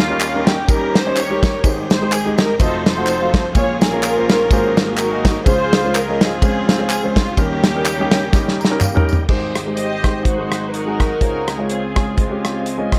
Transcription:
Already playing: D#2 D#3 G3 A#3 C#4 F4 G4
0.09 G3 C#4 D#4 A#4
0.21 clap, ride bell, tambourine
0.34 G3 C#4 D#4 A#4
0.47 G4, snare, ride bell, tambourine
0.68 G3 C#4 D#4 G4 A#4, kick, ride bell, tambourine
0.95 C5, snare, ride bell, tambourine
1.05 G3 C#4 D#4 C#5
1.16 G4 A#4 C#5, clap, ride bell, tambourine
1.29 G3 C#4 D#4 G4
1.43 kick, snare, ride bell, tambourine
1.63 G#1 G#2 G#3 C4 D#4 G4 C5, kick, ride bell, tambourine
1.90 C5, snare, ride bell, tambourine
2.01 G#3 D#4 G4 C5
2.12 G#4, clap, ride bell, tambourine
2.25 G#3 D#4 G4 D#5
2.38 A#4, snare, ride bell, tambourine
2.59 F1 F2 F3 A3 D#4 F4 F#4 A4 C5 D#5, kick, ride bell, tambourine
2.86 D#4 A4 C5, snare, ride bell, tambourine
2.97 A3 F4 F#4 F#5
3.07 clap, ride bell, tambourine
3.21 A3 F4 F#4 F5
3.34 kick, snare, ride bell, tambourine
3.55 A#1 A#2 G#3 A#3 C#4 F4 G#4 C#5, kick, ride bell, tambourine
3.81 C#4 F4 A#4, snare, ride bell, tambourine
3.93 A#3 F4 G#4 C#5
4.03 clap, ride bell, tambourine
4.16 A#3 F4 G#4 C5
4.29 snare, ride bell, tambourine
4.50 G#1 G#2 F#3 A#3 D#4 F#4 G#4 C5, kick, ride bell, tambourine
4.77 snare, ride bell, tambourine
4.88 A#3 F#4 G#4 A#4
4.98 D#4 F#4 A#4, clap, ride bell, tambourine
5.12 A#3 F#4 G#4 D#5
5.25 kick, snare, ride bell, tambourine
5.46 C#2 C#3 F3 G#3 C#4 F4 G#4 C5, kick, ride bell, tambourine
5.73 snare, ride bell, tambourine
5.84 G#3 C#4 F4 C5
5.94 A#4, clap, ride bell, tambourine
6.08 G#3 C#4 F4 D#5
6.21 C4 F4 G#4, snare, ride bell, tambourine
6.42 G#3 C#4 F4 C5, kick, ride bell, tambourine
6.69 snare, ride bell, tambourine
6.78 G#3 C#4 F4 C5
6.90 G#4, clap, ride bell, tambourine
7.03 G#3 C#4 F4 C5
7.16 F4, kick, snare, ride bell, tambourine
7.37 D#2 D#3 G3 A#3 C#4 D#4 G4 A#4, kick, ride bell, tambourine
7.63 snare, ride bell, tambourine
7.75 G3 C#4 D#4 A#4
7.85 clap, ride bell, tambourine
7.99 G3 C#4 D#4 G4
8.11 snare, ride bell, tambourine
8.33 G3 C#4 D#4 G4, kick, snare, tambourine
8.48 snare
8.60 A#5, tambourine
8.65 snare
8.70 G3 C#4 D#4 A#4
8.81 F5, clap, mid tom, tambourine
8.94 G3 C#4 D#4 A#4, floor tom
9.09 tambourine
9.13 floor tom
9.28 G#1 G#2 D#3 G3 G#3 C4 D#4 G4 C5, kick, crash
9.55 cross-stick, closed hi-hat
9.66 G#3 D#4 G4 C5
9.77 G4 C5 D#5, closed hi-hat
10.03 G#3 D#4 G4 C5, kick, cross-stick, closed hi-hat
10.24 G#1 G#2 F#3 D#4 F#4 C5, kick, closed hi-hat
10.38 G#3 D#4 F#4 C5
10.52 cross-stick, closed hi-hat
10.73 D#4 F#4 A#4, closed hi-hat
10.86 G#3 D#4 F#4 G#4
11.00 kick, cross-stick, closed hi-hat
11.20 C#2 C#3 G#3 C#4 F4 G#4 C5, kick, closed hi-hat
11.48 cross-stick, closed hi-hat
11.58 G#3 C#4 F4 C#5
11.69 C4 F4 G#4, closed hi-hat
11.95 G#3 C#4 F4 G#4, kick, cross-stick, closed hi-hat
12.18 G#3 C4 F4, kick, closed hi-hat
12.30 G#3 C#4 F4 G4
12.45 cross-stick, closed hi-hat
12.66 closed hi-hat
12.78 G#3 C#4 F4 D#5
12.92 kick, cross-stick, closed hi-hat

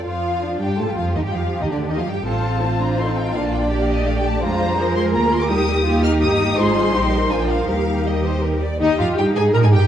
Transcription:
0.05 F2 F3 F4 F5
0.42 D4
0.60 G2 G3 G4 G5
0.78 A2 A3 F4 A4 A5
0.87 G2 G3 G4 G5
0.96 F2 F3 F4 F5
1.14 D#2 D#3 D#4 G4 D#5
1.24 G2 G3 G4 G5
1.33 F2 F3 F4 F5
1.60 D#2 D#3 D#4 D#5
1.70 D2 D3 D4 D5
1.88 D#2 D#3 D#4 D#5
1.97 F2 F3 F4 F5
2.07 G2 G3 G4 G5
2.25 A1 C4 F4 A4 C5 A5
2.62 A3 C4 F4 C5
2.80 D4 A#5
2.98 C4 D#4 A4 C6
3.07 A5
3.16 G5
3.33 A#1 A#3 D4 D5 F5
3.44 A5
3.52 G5
3.70 A#3 G4
3.80 F5
3.88 D#5
4.06 A3 F5
4.16 G5
4.26 A5
4.42 F2 G#3 D4 F4 C5 A#5
4.60 G3
4.77 F3 F4 G#4 A#4
4.95 G#3 C6
5.13 D2 A#3 F4 A#4 A#5
5.32 C6
5.41 D6
5.49 D#2 G3 D#4 G4 A#4 D#6
5.68 G3
5.85 A#3 D#4 F4 G4
6.03 D#4 F6
6.21 G1 G4 D#6
6.57 G#1 G#3 F4 G#4 C5 C6
6.76 G3
6.93 A#1 D#4 G4 C5
7.13 A#4
7.30 A#1 F3 D4 F4 G#5
7.40 G5
7.49 F5
7.68 D#2 G3 D#4 G4 A#4 F5
8.05 A#4 D#5
8.24 C5
8.42 A#4
8.61 D5
8.80 D#2 D#4 G4 D#5
8.98 F2 F4 F5
9.17 G2 D#4 G4 G5
9.35 G#2 G#4 G#5
9.54 A#2 A#4 A#5
9.63 G#2 G#4 G#5
9.72 G2 G4 G5

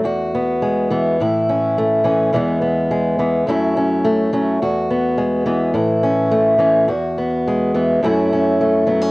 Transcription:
0.04 E2 F#4
0.35 B3
0.62 G#3
0.91 E3 B3
1.20 A2 E4
1.49 C#4
1.78 A3
2.04 E3 C#4
2.33 E2 E3 G#3 B3, muted steel-string acoustic guitar stroke
2.61 B3
2.91 G#3
3.19 E3 B3
3.47 F#2 F#3 A3 C#4 E4
3.77 C#4
4.05 A3
4.33 F#3 C#4
4.62 E2 F#4
4.90 B3
5.18 G#3
5.46 E3 B3
5.74 A2 E4
6.03 C#4
6.31 A3
6.58 E3 C#4
6.88 E2 F#4
7.18 B3
7.47 G#3
7.74 E3 B3
8.02 F#2 F#3 A3 C#4 E4
8.33 C#4
8.61 A3
8.87 F#3 B3
9.01 C#4

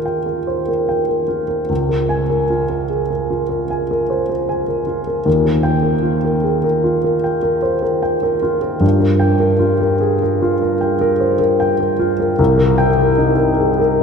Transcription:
Already playing: D#2 F4 G#4 A#4 G5
0.06 G5
0.26 A#4
0.47 C5
0.69 A#4
0.89 G5
1.09 A#4
1.28 F4
1.48 A#4
1.69 C#2
1.89 A#4
2.09 G#5
2.30 A#4
2.50 F4
2.70 A#4
2.90 G#4
3.11 A#4
3.30 F4
3.49 A#4
3.70 G#5
3.91 A#4
4.10 C5
4.29 A#4
4.49 G#5
4.68 A#4
4.87 F4
5.07 A#4
5.25 D#2
5.46 A#4
5.63 G5
5.83 A#4
6.03 F4
6.25 A#4
6.44 G#4
6.64 A#4
6.84 F4
7.04 A#4
7.24 G5
7.43 A#4
7.62 C5
7.83 A#4
8.03 G5
8.23 A#4
8.43 F4
8.62 A#4
8.80 G2
9.00 A#4
9.20 G5
9.40 A#4
9.59 F4
9.81 A#4
10.01 G#4
10.22 A#4
10.42 F4
10.62 A#4
10.81 G5
11.01 A#4
11.20 C5
11.39 A#4
11.60 G5
11.80 A#4
11.99 F4
12.20 A#4
12.39 C2
12.58 A#4
12.78 G5
12.98 A#4
13.18 D#4
13.37 A#4
13.59 G#4
13.80 A#4

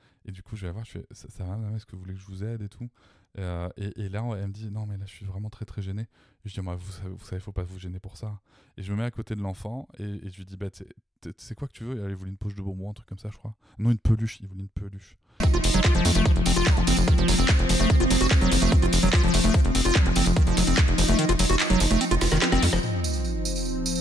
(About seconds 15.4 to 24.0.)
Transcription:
Already playing: F3 D#4
15.43 C4, kick, closed hi-hat
15.54 F1 F4, closed hi-hat
15.64 F1, open hi-hat, tambourine
15.74 F1 F#3, closed hi-hat, tambourine
15.84 F4, kick, clap, closed hi-hat, tambourine
15.95 F1 F3, closed hi-hat
16.05 F2 A3, open hi-hat, tambourine
16.15 F1 A3, closed hi-hat, tambourine
16.25 F3 C4, kick, closed hi-hat, tambourine
16.36 F1, closed hi-hat
16.46 F1 C4, open hi-hat, tambourine
16.56 F1 F4, closed hi-hat, tambourine
16.67 F3, kick, clap, closed hi-hat
16.77 F1 F4, closed hi-hat
16.87 F#1 C4, open hi-hat, tambourine
16.96 F1, closed hi-hat, tambourine
17.08 D#3, kick, closed hi-hat
17.18 F1 F3, closed hi-hat
17.28 F1 F#3, open hi-hat, tambourine
17.39 F1 C4, closed hi-hat, tambourine
17.49 F3, kick, clap, closed hi-hat, tambourine
17.59 F1, closed hi-hat
17.69 F1 F3, open hi-hat, tambourine
17.80 F1 A3, closed hi-hat, tambourine
17.90 D#3, kick, closed hi-hat
18.00 F1 F4, closed hi-hat
18.10 F1 F#3, open hi-hat, tambourine
18.20 F1 F#4, closed hi-hat, tambourine
18.31 kick, clap, closed hi-hat, tambourine
18.41 F1 F#3, closed hi-hat
18.52 F#1 F3, open hi-hat, tambourine
18.62 F1 A3, closed hi-hat, tambourine
18.72 C4, kick, closed hi-hat, tambourine
18.82 F1 F4, closed hi-hat
18.93 F1, open hi-hat, tambourine
19.03 F1 F#3, closed hi-hat, tambourine
19.13 F4, kick, clap, closed hi-hat
19.23 F1 F3, closed hi-hat
19.34 F1 A3, open hi-hat, tambourine
19.44 F1 A3, closed hi-hat, tambourine
19.54 F3 D#4, kick, closed hi-hat, tambourine
19.65 F1, closed hi-hat
19.75 F1 C4, open hi-hat, tambourine
19.85 F1 F4, closed hi-hat, tambourine
19.95 F3, kick, clap, closed hi-hat, tambourine
20.06 F1 F4, closed hi-hat
20.16 F#1 C4, open hi-hat, tambourine
20.26 F1, closed hi-hat, tambourine
20.36 D#3, kick, closed hi-hat, tambourine
20.47 F1 F3, closed hi-hat
20.57 F1 F#3, open hi-hat, tambourine
20.67 F1 C4, closed hi-hat, tambourine
20.78 F3, kick, clap, closed hi-hat
20.88 F1, closed hi-hat
20.98 F1 F3, open hi-hat, tambourine
21.08 F1 A3, closed hi-hat, tambourine
21.19 D#3, closed hi-hat, tambourine
21.29 F1 F4, closed hi-hat
21.39 F1 F#3, open hi-hat, tambourine
21.49 F1 F#4, closed hi-hat, tambourine
21.60 clap, closed hi-hat, tambourine
21.70 F1 F#3, closed hi-hat
21.80 F#1 F3, open hi-hat, tambourine
21.90 F1 A3, closed hi-hat, tambourine
22.01 C4, closed hi-hat, tambourine
22.11 F1 F4, closed hi-hat
22.21 F1 F4, snare, open hi-hat, tambourine
22.31 F1 D#3, snare, closed hi-hat, tambourine
22.42 C4, snare, clap, closed hi-hat, tambourine
22.52 F1 C4, snare, closed hi-hat
22.63 F2 F3, open hi-hat, tambourine
22.73 F1 F3, snare, tambourine
22.83 F3 C4, tambourine, sub drop
23.04 tambourine
23.13 tambourine
23.25 tambourine
23.45 tambourine
23.56 tambourine
23.65 tambourine
23.86 tambourine
23.95 tambourine

